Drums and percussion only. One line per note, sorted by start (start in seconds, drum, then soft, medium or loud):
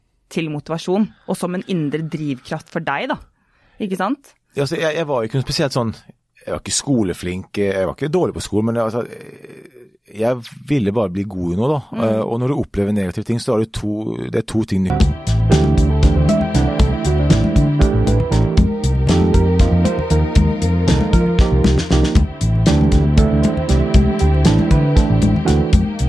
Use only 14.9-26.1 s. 15.00 kick loud
15.00 closed hi-hat medium
15.00 high conga loud
15.00 low conga soft
15.26 snare soft
15.26 closed hi-hat medium
15.26 low conga soft
15.40 low conga soft
15.52 snare loud
15.52 closed hi-hat medium
15.52 low conga medium
15.64 high conga medium
15.78 kick medium
15.78 closed hi-hat medium
16.03 kick medium
16.03 snare soft
16.03 closed hi-hat medium
16.28 closed hi-hat medium
16.28 high conga medium
16.41 low conga medium
16.54 snare soft
16.54 closed hi-hat medium
16.79 kick loud
16.79 closed hi-hat medium
16.79 high conga medium
16.79 low conga soft
17.05 closed hi-hat medium
17.05 low conga soft
17.18 low conga soft
17.30 snare loud
17.30 closed hi-hat medium
17.30 low conga medium
17.44 high conga medium
17.56 kick medium
17.56 closed hi-hat medium
17.81 kick loud
17.81 closed hi-hat medium
18.07 closed hi-hat soft
18.07 high conga medium
18.20 low conga medium
18.32 snare soft
18.32 closed hi-hat medium
18.57 kick medium
18.57 closed hi-hat medium
18.57 high conga medium
18.57 low conga soft
18.83 closed hi-hat medium
18.83 low conga soft
18.95 low conga soft
19.07 snare loud
19.07 closed hi-hat medium
19.07 low conga medium
19.21 high conga medium
19.34 kick medium
19.34 closed hi-hat medium
19.60 kick medium
19.60 snare soft
19.60 closed hi-hat medium
19.85 closed hi-hat soft
19.85 high conga medium
19.99 low conga medium
20.10 closed hi-hat medium
20.35 kick medium
20.35 closed hi-hat medium
20.35 high conga medium
20.51 low conga soft
20.62 closed hi-hat medium
20.62 low conga soft
20.88 snare loud
20.88 closed hi-hat medium
20.88 low conga medium
21.01 high conga medium
21.13 kick medium
21.13 closed hi-hat medium
21.13 low conga soft
21.26 low conga soft
21.39 kick loud
21.39 snare medium
21.64 snare medium
21.64 high conga medium
21.64 low conga soft
21.78 snare medium
21.78 low conga medium
21.91 snare medium
22.04 snare medium
22.15 kick medium
22.15 closed hi-hat medium
22.15 high conga loud
22.15 low conga soft
22.41 closed hi-hat medium
22.41 low conga soft
22.55 low conga soft
22.66 snare loud
22.66 closed hi-hat medium
22.66 low conga medium
22.81 high conga medium
22.92 kick medium
22.92 snare soft
22.92 closed hi-hat medium
23.18 kick loud
23.18 closed hi-hat medium
23.43 closed hi-hat soft
23.43 high conga medium
23.57 low conga medium
23.69 snare soft
23.69 closed hi-hat medium
23.94 kick loud
23.94 closed hi-hat medium
23.94 high conga medium
23.94 low conga soft
24.19 closed hi-hat medium
24.19 low conga soft
24.34 low conga soft
24.45 snare loud
24.45 closed hi-hat medium
24.45 low conga medium
24.59 high conga medium
24.71 kick medium
24.71 closed hi-hat medium
24.97 kick medium
24.97 snare soft
24.97 closed hi-hat medium
25.22 closed hi-hat medium
25.22 high conga medium
25.36 low conga medium
25.48 snare soft
25.48 closed hi-hat medium
25.73 kick loud
25.73 closed hi-hat medium
25.73 high conga medium
25.73 low conga soft
25.99 closed hi-hat medium